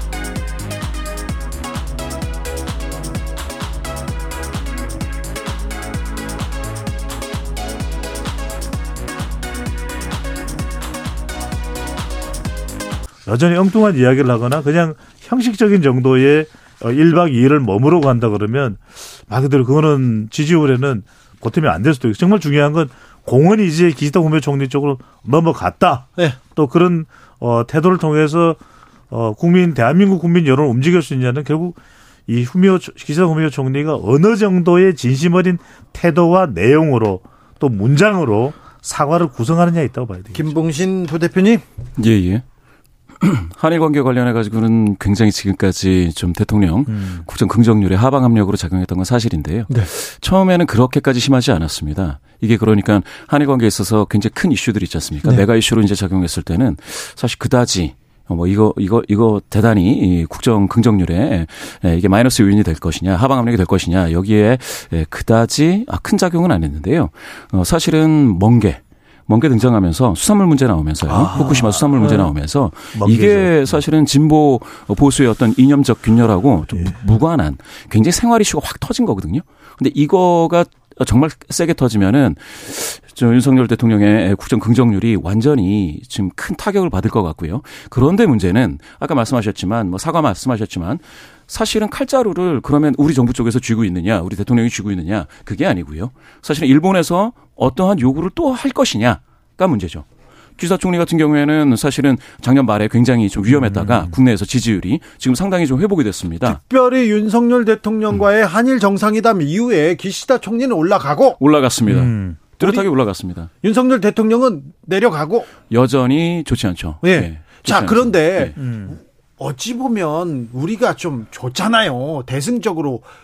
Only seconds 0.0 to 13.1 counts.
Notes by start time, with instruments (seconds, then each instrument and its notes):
Already playing: analog synth pad D#3 F#3 C4
0.01 closed hi-hat, shaker
0.13 detuned saw bass G#1, supersaw synth D#4 G#4 F#5, synth pluck F#5, open hi-hat
0.24 closed hi-hat, shaker
0.36 detuned saw bass G#1, supersaw synth D#4 G#4 C5, synth pluck C5, kick, closed hi-hat, shaker
0.48 closed hi-hat, shaker
0.59 detuned saw bass G#2, open hi-hat
0.71 supersaw synth D#4 G#4 D#5, synth pluck D#5, closed hi-hat, shaker
0.82 detuned saw bass G#1, kick, clap, closed hi-hat, shaker
0.94 supersaw synth D#4 G#4 D#5, synth pluck D#5, closed hi-hat, shaker
1.06 detuned saw bass G#1, open hi-hat
1.17 closed hi-hat, shaker
1.29 detuned saw bass C#2, analog synth pad C#3 B3 E4, supersaw synth B3 C#4 E4 G#4 C#5, synth pluck C#5, kick, closed hi-hat, shaker
1.41 closed hi-hat, shaker
1.52 detuned saw bass C#2, open hi-hat
1.64 supersaw synth B3 C#4 E4 G#4 C#5, synth pluck C#5, closed hi-hat, shaker
1.75 detuned saw bass C#2, kick, clap, closed hi-hat, shaker
1.87 closed hi-hat, shaker
1.99 detuned saw bass C#2, supersaw synth B3 C#4 E4 G#4 E5, synth pluck E5, open hi-hat
2.10 closed hi-hat, shaker
2.22 detuned saw bass C#2, supersaw synth B3 C#4 E4 G#4 B4, synth pluck B4, kick, closed hi-hat, shaker
2.34 closed hi-hat, shaker
2.45 detuned saw bass C#2, supersaw synth B3 C#4 E4 G#4 B4, synth pluck B4, open hi-hat
2.57 closed hi-hat, shaker
2.68 detuned saw bass C#2, kick, clap, closed hi-hat, shaker
2.80 supersaw synth B3 C#4 E4 G#4 C#5, synth pluck C#5, closed hi-hat, shaker
2.92 detuned saw bass G#1, open hi-hat
3.04 shaker
3.15 detuned saw bass C#2, supersaw synth B3 C#4 E4 G#4 C#5, analog synth pad C#4, synth pluck C#5, kick, closed hi-hat, shaker
3.27 closed hi-hat, shaker
3.38 detuned saw bass C#2, clap, open hi-hat
3.50 supersaw synth B3 C#4 E4 G#4 C#5, synth pluck C#5, closed hi-hat, shaker
3.61 detuned saw bass C#2, kick, clap, closed hi-hat, shaker
3.73 closed hi-hat, shaker
3.84 detuned saw bass C#2, supersaw synth B3 C#4 E4 G#4 E5, synth pluck E5, open hi-hat
3.96 closed hi-hat, shaker
4.08 detuned saw bass C#2, supersaw synth B3 C#4 E4 G#4 B4, synth pluck B4, kick, closed hi-hat, shaker
4.20 closed hi-hat, shaker
4.31 detuned saw bass C#2, supersaw synth B3 C#4 E4 G#4 B4, synth pluck B4, open hi-hat
4.43 closed hi-hat, shaker
4.54 detuned saw bass C#2, kick, clap, closed hi-hat, shaker
4.66 supersaw synth B3 C#4 E4 G#4 C#5, synth pluck C#5, closed hi-hat, shaker
4.77 detuned saw bass G#1, open hi-hat
4.90 shaker
5.01 detuned saw bass A1, supersaw synth A3 C#4 E4 G#4 C#5, analog synth pad A3 G#4, synth pluck C#5, kick, closed hi-hat, shaker
5.13 closed hi-hat, shaker
5.24 detuned saw bass A1, open hi-hat
5.36 supersaw synth A3 C#4 E4 G#4 C#5, synth pluck C#5, closed hi-hat, shaker
5.47 detuned saw bass A1, kick, clap, closed hi-hat, shaker
5.59 closed hi-hat, shaker
5.70 detuned saw bass A1, supersaw synth A3 C#4 E4 G#4 F#5, synth pluck F#5, open hi-hat
5.82 closed hi-hat, shaker
5.94 detuned saw bass A1, supersaw synth A3 C#4 E4 G#4 B4, synth pluck B4, kick, closed hi-hat, shaker
6.05 closed hi-hat, shaker
6.17 detuned saw bass A1, supersaw synth A3 C#4 E4 G#4 B4, synth pluck B4, open hi-hat
6.29 closed hi-hat, shaker
6.40 detuned saw bass A1, kick, clap, closed hi-hat, shaker
6.52 supersaw synth A3 C#4 E4 G#4 C#5, synth pluck C#5, closed hi-hat, shaker
6.64 detuned saw bass A2, open hi-hat
6.76 shaker
6.87 detuned saw bass A1, supersaw synth A3 C#4 E4 G#4 C#5, analog synth pad B3, synth pluck C#5, kick, closed hi-hat, shaker
6.99 closed hi-hat, shaker
7.10 detuned saw bass A1, clap, open hi-hat
7.22 supersaw synth A3 C#4 E4 G#4 C#5, synth pluck C#5, closed hi-hat, shaker
7.33 detuned saw bass A1, kick, clap, closed hi-hat, shaker
7.45 closed hi-hat, shaker
7.57 detuned saw bass A1, supersaw synth A3 C#4 E4 G#4 F#5, synth pluck F#5, open hi-hat
7.68 closed hi-hat, shaker
7.80 detuned saw bass A1, supersaw synth G#4 B4, synth pluck B4, kick, closed hi-hat, shaker
7.92 closed hi-hat, shaker
8.03 detuned saw bass A1, supersaw synth A3 C#4 E4 G#4 B4, synth pluck B4, open hi-hat
8.15 closed hi-hat, shaker
8.26 detuned saw bass A1, kick, clap, closed hi-hat, shaker
8.38 supersaw synth A3 C#4 E4 G#4 C#5, synth pluck C#5, closed hi-hat, shaker
8.50 detuned saw bass A1, open hi-hat
8.61 open hi-hat, shaker
8.73 detuned saw bass B1, analog synth pad D#3 B3, supersaw synth B3 C#4 D#4 F#4 C#5, synth pluck C#5, kick, closed hi-hat, shaker
8.85 closed hi-hat, shaker
8.96 detuned saw bass B1, open hi-hat
9.08 supersaw synth B3 C#4 D#4 F#4 C#5, synth pluck C#5, closed hi-hat, shaker
9.19 detuned saw bass B1, kick, clap, closed hi-hat, shaker
9.31 closed hi-hat, shaker
9.43 detuned saw bass B1, supersaw synth B3 C#4 D#4 F#4 F#5, synth pluck F#5, open hi-hat
9.54 closed hi-hat, shaker
9.66 detuned saw bass B1, supersaw synth B3 C#4 D#4 F#4 B4, synth pluck B4, kick, closed hi-hat, shaker
9.78 closed hi-hat, shaker
9.89 detuned saw bass B1, supersaw synth B3 C#4 D#4 F#4 B4, synth pluck B4, open hi-hat
10.01 closed hi-hat, shaker
10.13 detuned saw bass B1, kick, clap, closed hi-hat, shaker
10.24 supersaw synth B3 C#4 D#4 F#4 C#5, synth pluck C#5, closed hi-hat, shaker
10.36 detuned saw bass F#1, open hi-hat
10.48 shaker
10.59 detuned saw bass B1, supersaw synth B3 C#4 D#4 F#4 C#5, analog synth pad D#4, synth pluck C#5, kick, closed hi-hat, shaker
10.71 closed hi-hat, shaker
10.82 detuned saw bass B1, clap, open hi-hat
10.94 supersaw synth B3 C#4 D#4 F#4 C#5, synth pluck C#5, closed hi-hat, shaker
11.06 detuned saw bass B1, kick, clap, closed hi-hat, shaker
11.17 closed hi-hat, shaker
11.29 detuned saw bass B1, supersaw synth B3 C#4 D#4 F#4 F#5, synth pluck F#5, open hi-hat
11.40 closed hi-hat, shaker
11.52 detuned saw bass B1, supersaw synth B3 C#4 D#4 F#4 B4, synth pluck B4, kick, closed hi-hat, shaker
11.64 closed hi-hat, shaker
11.75 detuned saw bass B1, supersaw synth B3 C#4 D#4 F#4 B4, synth pluck B4, open hi-hat
11.87 closed hi-hat, shaker
11.99 detuned saw bass B1, kick, clap, closed hi-hat, shaker
12.10 supersaw synth B3 C#4 D#4 F#4 C#5, synth pluck C#5, closed hi-hat, shaker
12.22 detuned saw bass F#1, open hi-hat
12.34 shaker
12.45 detuned saw bass G#1, analog synth pad G#3 C4, supersaw synth D#4 G#4 C5, synth pluck C5, kick, closed hi-hat, shaker
12.57 closed hi-hat, shaker
12.68 detuned saw bass G#1, open hi-hat
12.80 supersaw synth D#4 G#4 C5, synth pluck C5, closed hi-hat, shaker
12.92 detuned saw bass G#1, kick, clap, closed hi-hat, shaker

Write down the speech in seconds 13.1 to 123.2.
여전히 엉뚱한 이야기를 하거나 그냥 형식적인 정도의 1박 2일을 머무르고 간다 그러면 말 그대로 그거는 지지율에는 보탬이 안 될 수도 있고 정말 중요한 건 공헌이 이제 기시다 후미오 총리 쪽으로 넘어갔다. 네. 또 그런 어 태도를 통해서 어 국민 대한민국 국민 여론을 움직일 수 있냐는 결국 이 후미오 기시다 후미오 총리가 어느 정도의 진심 어린 태도와 내용으로 또 문장으로 사과를 구성하느냐에 있다고 봐야 되겠죠. 김봉신 부대표님. 예, 예. 한일 관계 관련해 가지고는 굉장히 지금까지 좀 대통령 음. 국정 긍정률에 하방 압력으로 작용했던 건 사실인데요. 네. 처음에는 그렇게까지 심하지 않았습니다. 이게 그러니까 한일 관계에 있어서 굉장히 큰 이슈들이 있지 않습니까? 네. 메가 이슈로 이제 작용했을 때는 사실 그다지 뭐 이거 이거 이거 대단히 이 국정 긍정률에 예, 이게 마이너스 요인이 될 것이냐 하방 압력이 될 것이냐 여기에 예, 그다지 아, 큰 작용은 안 했는데요. 어, 사실은 먼게 먼게 등장하면서 수산물 문제 나오면서요. 후쿠시마 수산물 문제 나오면서 먼 이게. 사실은 진보 보수의 어떤 이념적 균열하고 좀 무관한 굉장히 생활 이슈가 확 터진 거거든요. 근데 이거가 정말 세게 터지면은 저 윤석열 대통령의 국정 긍정률이 완전히 지금 큰 타격을 받을 것 같고요. 그런데 문제는 아까 말씀하셨지만 뭐 사과 말씀하셨지만 사실은 칼자루를 그러면 우리 정부 쪽에서 쥐고 있느냐, 우리 대통령이 쥐고 있느냐 그게 아니고요. 사실은 일본에서 어떠한 요구를 또 할 것이냐가 문제죠. 기사 총리 같은 경우에는 사실은 작년 말에 굉장히 좀 위험했다가 국내에서 지지율이 지금 상당히 좀 회복이 됐습니다. 특별히 윤석열 대통령과의 한일 정상회담 이후에 기시다 총리는 올라가고 올라갔습니다. 음. 뚜렷하게 올라갔습니다. 윤석열 대통령은 내려가고 여전히 좋지 않죠. 예. 예, 좋지 자, 않죠. 그런데 예. 음. 어찌 보면 우리가 좀 좋잖아요. 대승적으로